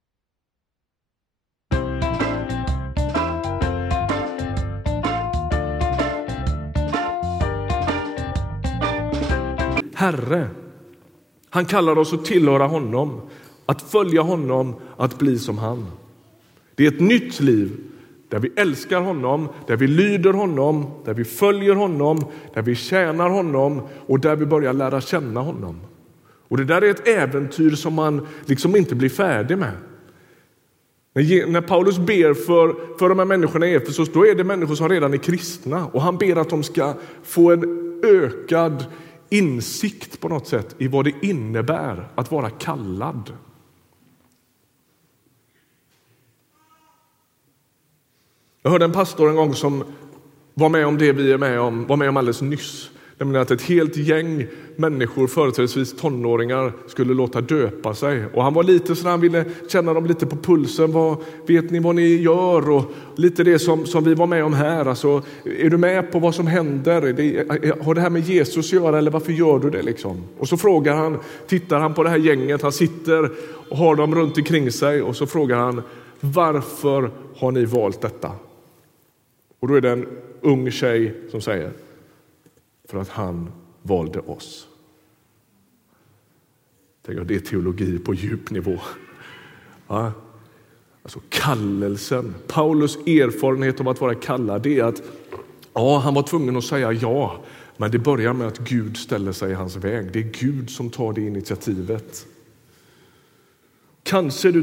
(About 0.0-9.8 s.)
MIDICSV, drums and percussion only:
0, 0, Header, 1, 2, 480
1, 0, Start_track
1, 0, Tempo, 473934
1, 1739, Time_signature, 4, 2, 24, 8
1, 9930, End_track
2, 0, Start_track
2, 0, Title_t, "Drums"
2, 1743, Note_on_c, 9, 42, 72
2, 1744, Note_on_c, 9, 36, 108
2, 1845, Note_off_c, 9, 36, 0
2, 1845, Note_off_c, 9, 42, 0
2, 2043, Note_on_c, 9, 42, 80
2, 2044, Note_on_c, 9, 36, 93
2, 2144, Note_off_c, 9, 42, 0
2, 2145, Note_off_c, 9, 36, 0
2, 2151, Note_on_c, 9, 38, 33
2, 2230, Note_on_c, 9, 42, 81
2, 2241, Note_off_c, 9, 38, 0
2, 2241, Note_on_c, 9, 38, 103
2, 2332, Note_off_c, 9, 42, 0
2, 2342, Note_off_c, 9, 38, 0
2, 2530, Note_on_c, 9, 42, 68
2, 2632, Note_off_c, 9, 42, 0
2, 2708, Note_on_c, 9, 36, 86
2, 2708, Note_on_c, 9, 42, 76
2, 2809, Note_off_c, 9, 42, 0
2, 2810, Note_off_c, 9, 36, 0
2, 3005, Note_on_c, 9, 36, 88
2, 3019, Note_on_c, 9, 42, 64
2, 3106, Note_off_c, 9, 36, 0
2, 3115, Note_on_c, 9, 38, 33
2, 3121, Note_off_c, 9, 42, 0
2, 3193, Note_on_c, 9, 42, 79
2, 3199, Note_off_c, 9, 38, 0
2, 3199, Note_on_c, 9, 38, 103
2, 3294, Note_off_c, 9, 42, 0
2, 3300, Note_off_c, 9, 38, 0
2, 3480, Note_on_c, 9, 42, 77
2, 3581, Note_off_c, 9, 42, 0
2, 3665, Note_on_c, 9, 36, 106
2, 3666, Note_on_c, 9, 42, 79
2, 3766, Note_off_c, 9, 36, 0
2, 3768, Note_off_c, 9, 42, 0
2, 3957, Note_on_c, 9, 42, 79
2, 3963, Note_on_c, 9, 36, 89
2, 4058, Note_off_c, 9, 42, 0
2, 4064, Note_off_c, 9, 36, 0
2, 4141, Note_on_c, 9, 42, 84
2, 4152, Note_on_c, 9, 38, 104
2, 4243, Note_off_c, 9, 42, 0
2, 4253, Note_off_c, 9, 38, 0
2, 4304, Note_on_c, 9, 38, 30
2, 4406, Note_off_c, 9, 38, 0
2, 4444, Note_on_c, 9, 42, 66
2, 4546, Note_off_c, 9, 42, 0
2, 4626, Note_on_c, 9, 42, 74
2, 4630, Note_on_c, 9, 36, 88
2, 4727, Note_off_c, 9, 42, 0
2, 4731, Note_off_c, 9, 36, 0
2, 4925, Note_on_c, 9, 36, 92
2, 4932, Note_on_c, 9, 42, 57
2, 5026, Note_off_c, 9, 36, 0
2, 5033, Note_off_c, 9, 42, 0
2, 5110, Note_on_c, 9, 42, 82
2, 5116, Note_on_c, 9, 38, 100
2, 5211, Note_off_c, 9, 42, 0
2, 5217, Note_off_c, 9, 38, 0
2, 5401, Note_on_c, 9, 42, 79
2, 5405, Note_on_c, 9, 36, 82
2, 5503, Note_off_c, 9, 42, 0
2, 5506, Note_off_c, 9, 36, 0
2, 5588, Note_on_c, 9, 36, 111
2, 5589, Note_on_c, 9, 42, 77
2, 5689, Note_off_c, 9, 36, 0
2, 5691, Note_off_c, 9, 42, 0
2, 5886, Note_on_c, 9, 42, 79
2, 5887, Note_on_c, 9, 36, 91
2, 5987, Note_off_c, 9, 42, 0
2, 5988, Note_off_c, 9, 36, 0
2, 5990, Note_on_c, 9, 38, 34
2, 6069, Note_on_c, 9, 42, 88
2, 6079, Note_off_c, 9, 38, 0
2, 6079, Note_on_c, 9, 38, 104
2, 6170, Note_off_c, 9, 42, 0
2, 6180, Note_off_c, 9, 38, 0
2, 6371, Note_on_c, 9, 42, 62
2, 6473, Note_off_c, 9, 42, 0
2, 6549, Note_on_c, 9, 42, 79
2, 6550, Note_on_c, 9, 36, 96
2, 6650, Note_off_c, 9, 42, 0
2, 6652, Note_off_c, 9, 36, 0
2, 6843, Note_on_c, 9, 36, 85
2, 6854, Note_on_c, 9, 42, 59
2, 6944, Note_off_c, 9, 36, 0
2, 6953, Note_on_c, 9, 38, 33
2, 6955, Note_off_c, 9, 42, 0
2, 7024, Note_on_c, 9, 42, 83
2, 7030, Note_off_c, 9, 38, 0
2, 7030, Note_on_c, 9, 38, 97
2, 7125, Note_off_c, 9, 42, 0
2, 7131, Note_off_c, 9, 38, 0
2, 7319, Note_on_c, 9, 46, 52
2, 7420, Note_off_c, 9, 46, 0
2, 7503, Note_on_c, 9, 36, 109
2, 7503, Note_on_c, 9, 42, 77
2, 7604, Note_off_c, 9, 36, 0
2, 7604, Note_off_c, 9, 42, 0
2, 7797, Note_on_c, 9, 42, 74
2, 7801, Note_on_c, 9, 36, 88
2, 7899, Note_off_c, 9, 42, 0
2, 7902, Note_off_c, 9, 36, 0
2, 7905, Note_on_c, 9, 38, 35
2, 7983, Note_on_c, 9, 42, 83
2, 7994, Note_off_c, 9, 38, 0
2, 7994, Note_on_c, 9, 38, 107
2, 8085, Note_off_c, 9, 42, 0
2, 8095, Note_off_c, 9, 38, 0
2, 8141, Note_on_c, 9, 38, 29
2, 8242, Note_off_c, 9, 38, 0
2, 8282, Note_on_c, 9, 42, 66
2, 8384, Note_off_c, 9, 42, 0
2, 8462, Note_on_c, 9, 36, 91
2, 8462, Note_on_c, 9, 42, 76
2, 8563, Note_off_c, 9, 42, 0
2, 8564, Note_off_c, 9, 36, 0
2, 8756, Note_on_c, 9, 36, 91
2, 8767, Note_on_c, 9, 42, 59
2, 8857, Note_off_c, 9, 36, 0
2, 8868, Note_off_c, 9, 42, 0
2, 8947, Note_on_c, 9, 38, 57
2, 9048, Note_off_c, 9, 38, 0
2, 9241, Note_on_c, 9, 38, 82
2, 9330, Note_off_c, 9, 38, 0
2, 9330, Note_on_c, 9, 38, 79
2, 9414, Note_on_c, 9, 36, 104
2, 9414, Note_on_c, 9, 42, 73
2, 9431, Note_off_c, 9, 38, 0
2, 9515, Note_off_c, 9, 42, 0
2, 9516, Note_off_c, 9, 36, 0
2, 9714, Note_on_c, 9, 36, 84
2, 9718, Note_on_c, 9, 42, 74
2, 9816, Note_off_c, 9, 36, 0
2, 9819, Note_off_c, 9, 42, 0
2, 9826, Note_on_c, 9, 38, 32
2, 9896, Note_on_c, 9, 42, 80
2, 9927, Note_off_c, 9, 38, 0
2, 9930, Note_off_c, 9, 42, 0
2, 9930, End_track
0, 0, End_of_file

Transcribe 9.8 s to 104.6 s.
Herre. Han kallar oss att tillhöra honom, att följa honom, att bli som han. Det är ett nytt liv där vi älskar honom, där vi lyder honom, där vi följer honom, där vi tjänar honom och där vi börjar lära känna honom. Och Det där är ett äventyr som man liksom inte blir färdig med. När Paulus ber för, för de här människorna i Efesos, då är det människor som redan är kristna och han ber att de ska få en ökad insikt på något sätt i vad det innebär att vara kallad. Jag hörde en pastor en gång som var med om det vi är med om, var med om alldeles nyss. Nämligen att ett helt gäng människor, företrädesvis tonåringar, skulle låta döpa sig. Och han var lite så han ville känna dem lite på pulsen. Vad, vet ni vad ni gör? Och lite det som, som vi var med om här. Alltså, är du med på vad som händer? Det, har det här med Jesus att göra eller varför gör du det? Liksom? Och så frågar han, tittar han på det här gänget, han sitter och har dem runt omkring sig och så frågar han varför har ni valt detta? Och då är det en ung tjej som säger för att han valde oss. det är teologi på djup nivå. Ja. Alltså kallelsen, Paulus erfarenhet av att vara kallad, det är att ja, han var tvungen att säga ja, men det börjar med att Gud ställer sig i hans väg. Det är Gud som tar det initiativet. Kanske du